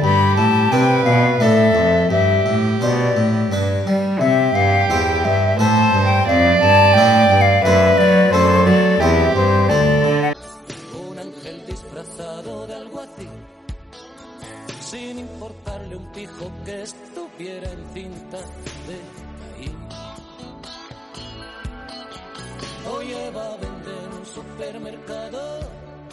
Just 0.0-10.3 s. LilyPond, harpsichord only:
<<
  \new Staff \with { instrumentName = "Harpsichord" } { \time 3/4 \key g \mixolydian \tempo 4 = 87 r4 <d' d''>4 <d' d''>4 | r4 <d' c''>4 <d' b'>4 | r4 <e' c''>4 <a e' c''>4 | r4 <a d' d''>4 <a d' c''>4 |
\key d \mixolydian <a d' a'>4 <c' c''>4 <d' c''>4 | }
  \new Staff \with { instrumentName = "Harpsichord" } { \clef bass \time 3/4 \key g \mixolydian g,8 a,8 c8 b,8 a,8 f,8 | g,8 a,8 b,8 a,8 g,8 g8 | c8 g,8 e,8 g,8 a,8 g,8 | f,8 g,8 a,8 g,8 fis,8 fis8 |
\key d \mixolydian fis,8 fis8 e,8 g,8 d,8 d8 | }
>>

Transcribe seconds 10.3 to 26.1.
un ángel disfrazado de alguacil, sin importarle un pijo que estuviera en cinta de Caín. Hoy Eva vende en un supermercado